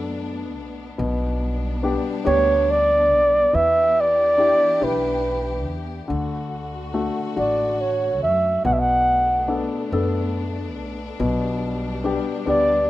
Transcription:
0.00 0.57 F#2 medium
0.00 0.96 B2 medium
0.00 0.95 A3 medium
0.00 1.02 B3 soft
0.00 6.06 B3 medium
0.00 0.97 D4 medium
0.00 1.01 D4 soft
0.00 1.01 A4 medium
0.57 0.89 B1 medium
0.98 1.96 B1 medium
0.98 3.49 B2 medium
0.98 3.52 G3 medium
0.98 3.51 D4 medium
1.83 2.23 B3 soft
1.83 2.23 D4 soft
1.83 2.24 G4 medium
2.25 3.12 D2 loud
2.25 3.08 B3 soft
2.25 3.08 D4 soft
2.25 3.09 G4 medium
2.25 2.72 C#5 medium
2.70 3.56 D5 loud
3.12 3.44 B1 medium
3.53 4.52 E2 medium
3.53 6.05 E3 medium
3.53 6.07 E3 medium
3.53 6.07 D4 medium
3.53 6.07 G4 medium
3.53 4.02 E5 medium
4.00 4.85 D5 medium
4.37 4.79 D4 soft
4.37 4.80 E4 soft
4.37 4.80 G4 soft
4.81 5.67 B1 medium
4.81 5.64 D4 soft
4.81 5.64 E4 soft
4.81 5.64 G4 soft
4.81 5.79 B4 medium
5.67 5.99 E2 medium
6.08 7.08 D2 medium
6.08 8.60 D3 medium
6.08 8.63 D3 medium
6.08 8.63 A3 medium
6.08 8.63 F#4 medium
6.94 7.77 A3 soft
6.94 7.35 D4 soft
6.94 7.35 F#4 medium
7.36 8.23 A1 medium
7.36 8.19 D4 soft
7.36 8.20 F#4 medium
7.36 7.82 D5 medium
7.81 8.22 C#5 medium
8.23 8.55 F#2 medium
8.23 8.62 E5 medium
8.65 9.62 B1 medium
8.65 11.15 B2 medium
8.65 11.17 A3 medium
8.65 11.17 B3 medium
8.65 12.90 D4 medium
8.65 8.75 F#5 medium
8.73 8.81 E5 medium
8.80 9.61 F#5 loud
9.48 9.91 B3 soft
9.48 9.91 D4 soft
9.48 9.91 A4 medium
9.92 10.77 F#2 medium
9.92 10.75 B3 soft
9.92 10.75 D4 soft
9.92 10.75 A4 medium
10.77 11.10 B1 medium
11.19 12.17 B1 medium
11.19 12.90 B2 medium
11.19 12.90 G3 medium
11.19 12.90 B3 medium
12.04 12.45 B3 soft
12.04 12.45 D4 soft
12.04 12.46 G4 medium
12.46 12.90 D2 medium
12.46 12.90 B3 soft
12.46 12.90 D4 soft
12.46 12.90 G4 soft
12.46 12.90 D5 medium

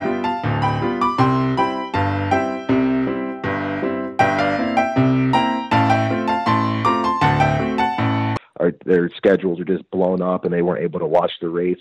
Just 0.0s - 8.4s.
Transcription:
0.00 0.22 E5 medium
0.00 0.22 G5 loud
0.05 0.26 G3 medium
0.05 0.26 B3 medium
0.05 0.27 F4 medium
0.24 0.60 F5 medium
0.24 0.54 A5 medium
0.44 0.76 D1 medium
0.44 0.76 D2 medium
0.62 0.98 G5 medium
0.62 0.98 B5 loud
0.82 1.02 G3 medium
0.82 1.03 B3 medium
0.82 1.03 F4 medium
1.01 1.19 B5 medium
1.01 1.20 D6 loud
1.18 1.51 C2 medium
1.18 1.51 C3 loud
1.18 1.55 G5 medium
1.18 1.49 C6 loud
1.57 1.78 G3 medium
1.57 1.79 C4 medium
1.57 1.79 E4 medium
1.57 1.93 G5 medium
1.57 1.87 B5 loud
1.94 2.26 G1 medium
1.94 2.26 G2 medium
1.94 2.30 F5 medium
1.94 2.30 A5 loud
2.31 2.53 G3 medium
2.31 2.53 C4 medium
2.31 2.53 E4 medium
2.31 3.79 E5 medium
2.31 3.79 G5 loud
2.69 3.01 C2 medium
2.69 3.02 C3 loud
3.07 3.28 G3 medium
3.07 3.28 C4 medium
3.07 3.28 E4 medium
3.44 3.76 G1 medium
3.44 3.76 G2 medium
3.82 4.03 G3 medium
3.82 4.04 C4 medium
3.82 4.04 E4 medium
4.19 4.52 G1 medium
4.19 4.52 G2 loud
4.19 4.38 E5 medium
4.19 4.39 G5 loud
4.39 4.75 D5 medium
4.39 4.75 F5 loud
4.58 4.79 A#3 medium
4.58 4.79 C4 medium
4.58 4.79 E4 medium
4.77 5.30 E5 medium
4.77 5.22 G5 loud
4.96 5.28 C2 medium
4.96 5.28 C3 medium
5.33 5.54 A#3 medium
5.33 5.55 C4 medium
5.33 5.55 E4 medium
5.33 5.69 G5 medium
5.33 5.64 A#5 loud
5.71 6.04 A1 loud
5.71 6.04 A2 loud
5.71 5.90 F5 loud
5.71 5.90 A5 loud
5.90 6.26 E5 medium
5.90 6.20 G5 loud
6.10 6.31 A3 medium
6.10 6.31 C4 medium
6.10 6.31 F4 medium
6.28 6.46 F5 medium
6.28 6.46 A5 loud
6.46 6.79 A1 loud
6.46 6.79 A2 medium
6.46 6.82 A5 medium
6.46 6.82 C6 loud
6.85 7.06 A3 medium
6.85 7.06 C4 medium
6.85 7.06 F4 medium
6.85 7.03 A#5 loud
6.85 7.04 D6 loud
7.04 7.20 A5 medium
7.04 7.23 C6 loud
7.21 7.54 D1 medium
7.21 7.54 D2 loud
7.21 7.40 F#5 medium
7.21 7.41 A5 loud
7.40 7.76 E5 medium
7.40 7.71 G5 loud
7.59 7.80 A3 medium
7.59 7.81 C4 medium
7.59 7.81 F#4 medium
7.78 8.32 F#5 medium
7.78 8.32 A5 loud
7.98 8.30 A1 medium
7.98 8.30 A2 medium

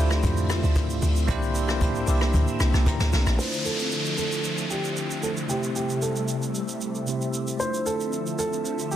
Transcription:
0.00 0.22 D2 loud
0.00 3.35 D3 medium
0.00 1.27 F3 medium
0.00 1.31 A3 loud
0.00 3.35 C4 medium
0.00 1.28 D4 loud
0.00 1.29 E4 loud
0.00 1.30 F4 loud
0.00 0.83 G4 medium
0.00 1.30 C5 loud
0.00 3.35 E5 medium
0.11 cross-stick medium
0.11 high bongo medium
0.11 shaker medium
0.23 0.62 F2 medium
0.23 kick loud
0.23 hi-hat pedal medium
0.23 low conga medium
0.23 shaker medium
0.37 shaker medium
0.50 cross-stick loud
0.50 open hi-hat medium
0.50 high bongo medium
0.50 low bongo medium
0.50 shaker medium
0.63 1.01 D2 medium
0.63 shaker soft
0.76 kick loud
0.76 hi-hat pedal medium
0.76 high bongo medium
0.76 shaker medium
0.90 shaker medium
1.02 1.28 D2 loud
1.02 open hi-hat medium
1.02 low bongo medium
1.02 shaker medium
1.16 shaker medium
1.27 2.04 C2 loud
1.27 1.60 A#3 loud
1.27 3.37 A#3 medium
1.27 1.60 D4 loud
1.27 1.61 E4 loud
1.27 1.61 G4 loud
1.27 1.61 C5 loud
1.27 kick loud
1.27 hi-hat pedal medium
1.27 low conga medium
1.27 shaker medium
1.42 shaker medium
1.55 open hi-hat medium
1.55 shaker loud
1.67 1.99 A#3 medium
1.67 2.00 D4 medium
1.67 2.00 E4 medium
1.67 2.01 G4 medium
1.67 2.01 C5 loud
1.67 cross-stick medium
1.67 shaker medium
1.81 kick loud
1.81 hi-hat pedal medium
1.81 high bongo medium
1.81 low conga medium
1.81 shaker medium
1.95 shaker soft
2.06 2.33 C2 loud
2.06 2.91 A#3 medium
2.06 2.92 D4 medium
2.06 2.92 E4 medium
2.06 2.93 G4 medium
2.06 2.93 D5 medium
2.06 open hi-hat medium
2.06 shaker loud
2.21 cross-stick loud
2.21 high bongo medium
2.21 shaker medium
2.34 2.47 D2 loud
2.34 kick loud
2.34 hi-hat pedal medium
2.34 low conga medium
2.34 shaker medium
2.47 shaker medium
2.60 2.73 C2 medium
2.60 2.85 G5 medium
2.60 cross-stick loud
2.60 open hi-hat medium
2.60 high bongo medium
2.60 low bongo medium
2.60 shaker medium
2.74 2.86 C2 medium
2.74 cross-stick medium
2.74 shaker soft
2.86 3.36 A#5 medium
2.86 kick loud
2.86 hi-hat pedal medium
2.86 high bongo medium
2.86 shaker medium
3.00 3.12 D2 medium
3.00 snare medium
3.00 shaker medium
3.13 3.26 C2 loud
3.13 snare medium
3.13 open hi-hat medium
3.13 low bongo medium
3.13 shaker medium
3.26 3.39 A#1 medium
3.26 cross-stick loud
3.26 shaker medium
3.36 5.48 D3 medium
3.36 5.48 F3 medium
3.36 5.18 A3 medium
3.36 5.48 C4 medium
3.36 5.19 D4 medium
3.36 5.20 E4 medium
3.36 3.66 C5 loud
3.36 8.95 E5 medium
3.36 downlifter medium
3.36 shaker medium
3.41 5.21 F4 medium
3.41 3.48 B4 medium
3.49 5.24 C5 medium
3.49 shaker soft
3.65 4.16 A4 loud
3.65 shaker medium
3.79 shaker soft
3.92 shaker medium
4.05 shaker soft
4.18 4.67 A4 loud
4.18 shaker medium
4.32 shaker medium
4.44 shaker medium
4.58 shaker medium
4.70 5.19 G4 medium
4.70 shaker medium
4.84 shaker soft
4.97 shaker medium
5.11 shaker medium
5.22 5.47 A3 soft
5.22 5.49 D4 soft
5.22 5.50 E4 soft
5.22 5.50 F4 soft
5.22 5.29 A4 medium
5.22 5.51 C5 medium
5.22 shaker medium
5.37 shaker medium
5.47 7.03 C3 medium
5.47 7.58 C3 medium
5.47 7.58 G3 medium
5.47 7.04 A3 medium
5.47 7.58 A3 medium
5.47 7.04 C4 medium
5.47 7.05 E4 medium
5.47 5.55 G4 medium
5.47 shaker medium
5.52 7.06 G4 medium
5.52 7.06 C5 medium
5.63 shaker soft
5.76 6.03 G4 medium
5.76 shaker medium
5.89 shaker soft
6.02 7.30 A4 medium
6.02 shaker medium
6.16 shaker soft
6.28 shaker medium
6.42 shaker medium
6.55 shaker medium
6.69 shaker medium
6.81 shaker medium
6.95 shaker soft
7.06 7.60 C3 medium
7.06 7.56 A3 medium
7.06 7.60 C4 medium
7.06 7.59 E4 medium
7.06 7.61 G4 medium
7.06 7.61 C5 medium
7.06 shaker medium
7.21 shaker soft
7.34 shaker medium
7.48 shaker medium
7.57 8.95 D3 medium
7.57 8.95 F3 medium
7.57 8.95 A3 medium
7.57 8.95 C4 medium
7.57 8.95 D4 medium
7.57 8.95 E4 medium
7.57 7.87 C5 loud
7.57 shaker medium
7.62 8.95 F4 medium
7.62 8.95 C5 medium
7.74 shaker soft
7.86 8.37 A4 loud
7.86 shaker medium
8.00 shaker soft
8.13 shaker medium
8.27 shaker soft
8.39 8.93 A4 loud
8.39 shaker medium
8.53 shaker medium
8.65 shaker medium
8.79 shaker medium
8.91 8.95 G4 medium
8.91 shaker medium

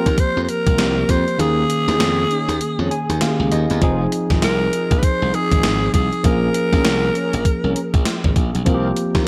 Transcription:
0.00 0.75 F3 medium
0.00 0.75 A#3 medium
0.00 0.75 C4 medium
0.00 0.76 G4 loud
0.00 0.21 A#4 loud
0.06 0.16 D#2 loud
0.06 kick medium
0.06 closed hi-hat medium
0.18 0.43 C5 loud
0.18 kick loud
0.18 closed hi-hat medium
0.37 0.46 F2 medium
0.44 0.51 C5 medium
0.49 1.12 A#4 loud
0.49 closed hi-hat medium
0.67 0.76 C2 medium
0.67 0.82 C4 medium
0.67 0.83 F4 medium
0.67 0.83 A#4 medium
0.67 kick loud
0.67 closed hi-hat medium
0.78 1.03 C2 medium
0.78 1.39 F3 soft
0.78 1.37 A#3 soft
0.78 1.40 C4 soft
0.78 1.40 G4 medium
0.78 snare loud
0.78 closed hi-hat medium
1.09 1.24 F2 medium
1.09 1.41 C5 loud
1.09 kick medium
1.09 closed hi-hat medium
1.28 closed hi-hat soft
1.38 1.63 D#2 loud
1.38 3.17 D#3 medium
1.38 3.17 A#3 medium
1.38 3.18 C#4 medium
1.38 3.52 G#4 loud
1.38 3.18 G#4 medium
1.38 closed hi-hat medium
1.70 closed hi-hat medium
1.88 1.97 D#2 medium
1.88 2.04 C#4 medium
1.88 2.04 D#4 medium
1.88 2.04 G#4 medium
1.88 snare medium
1.88 closed hi-hat soft
2.00 2.24 F2 medium
2.00 snare loud
2.00 closed hi-hat medium
2.30 2.51 C#4 medium
2.30 2.51 D#4 medium
2.30 2.51 G#4 medium
2.30 closed hi-hat medium
2.48 2.58 D#2 medium
2.48 closed hi-hat medium
2.61 closed hi-hat medium
2.78 2.88 F2 medium
2.78 2.94 C#4 medium
2.78 2.95 D#4 medium
2.78 2.95 G#4 medium
2.91 3.19 G#5 medium
2.91 closed hi-hat medium
3.09 3.19 D#2 medium
3.09 closed hi-hat medium
3.21 3.82 D#3 medium
3.21 3.82 A#3 medium
3.21 3.82 C#4 soft
3.21 3.29 G4 medium
3.21 3.50 F5 medium
3.21 snare loud
3.21 closed hi-hat medium
3.28 3.82 G#4 medium
3.40 3.49 C#2 medium
3.52 3.66 D#2 medium
3.52 3.80 D#5 medium
3.52 closed hi-hat medium
3.70 3.80 E2 medium
3.70 closed hi-hat soft
3.81 4.06 F1 loud
3.81 5.30 F3 medium
3.81 5.30 C4 medium
3.81 4.02 D#4 medium
3.81 5.31 D#4 medium
3.81 4.03 F4 medium
3.81 4.03 G#4 medium
3.81 5.31 G#4 medium
3.81 kick loud
3.81 closed hi-hat medium
4.12 closed hi-hat medium
4.30 4.40 G#1 medium
4.30 4.46 D#4 medium
4.30 4.46 F4 medium
4.30 4.46 G#4 medium
4.30 kick medium
4.30 snare medium
4.30 closed hi-hat soft
4.42 4.67 C2 loud
4.42 5.00 A#4 loud
4.42 snare loud
4.42 closed hi-hat medium
4.72 4.93 D#4 medium
4.72 4.94 F4 medium
4.72 4.94 G#4 medium
4.72 closed hi-hat medium
4.91 5.01 A#1 medium
4.91 kick medium
4.91 closed hi-hat medium
4.98 5.06 B4 medium
5.03 5.36 C5 loud
5.03 kick loud
5.03 closed hi-hat medium
5.22 5.31 C2 medium
5.33 6.22 F3 soft
5.33 6.24 C4 soft
5.33 6.24 D#4 soft
5.33 6.24 G#4 medium
5.33 5.94 G#4 loud
5.33 closed hi-hat medium
5.51 5.61 G#1 loud
5.51 5.67 D#4 medium
5.51 5.67 F4 medium
5.51 5.68 G#4 medium
5.51 kick loud
5.51 closed hi-hat medium
5.63 5.88 G#1 medium
5.63 snare loud
5.63 closed hi-hat medium
5.94 6.09 C2 medium
5.94 6.26 G#4 medium
5.94 kick medium
5.94 closed hi-hat medium
6.13 closed hi-hat soft
6.23 6.48 A#1 loud
6.23 8.62 F3 medium
6.23 8.63 A#3 medium
6.23 8.63 C#4 medium
6.23 8.63 G#4 medium
6.23 8.37 A#4 loud
6.23 kick loud
6.23 closed hi-hat medium
6.54 closed hi-hat medium
6.72 6.82 A#1 medium
6.72 6.88 C#4 medium
6.72 6.88 G#4 medium
6.72 6.89 A#4 medium
6.72 kick medium
6.72 snare medium
6.72 closed hi-hat soft
6.85 7.09 C2 medium
6.85 snare loud
6.85 closed hi-hat medium
7.15 7.36 C#4 medium
7.15 7.36 G#4 medium
7.15 7.36 A#4 medium
7.15 closed hi-hat medium
7.33 7.43 A#1 medium
7.33 closed hi-hat medium
7.45 kick loud
7.45 closed hi-hat medium
7.63 7.73 C2 medium
7.63 7.79 C#4 medium
7.63 7.79 G#4 medium
7.63 7.80 A#4 medium
7.76 closed hi-hat medium
7.94 8.03 A#1 medium
7.94 kick loud
7.94 closed hi-hat medium
8.05 snare loud
8.05 closed hi-hat medium
8.24 8.34 G#1 medium
8.24 kick medium
8.36 8.51 A#1 loud
8.36 kick medium
8.36 closed hi-hat medium
8.55 8.64 B1 medium
8.55 closed hi-hat soft
8.65 8.91 C2 loud
8.65 9.28 F3 medium
8.65 9.28 A#3 medium
8.65 8.87 C4 medium
8.65 9.28 C4 medium
8.65 8.87 F4 medium
8.65 8.75 F4 medium
8.65 8.88 A#4 loud
8.65 kick loud
8.65 closed hi-hat medium
8.74 9.28 G4 medium
8.96 closed hi-hat medium
9.15 9.25 D#2 medium
9.15 9.28 C4 medium
9.15 9.28 F4 medium
9.15 9.28 A#4 medium
9.15 kick medium
9.15 snare medium
9.15 closed hi-hat soft

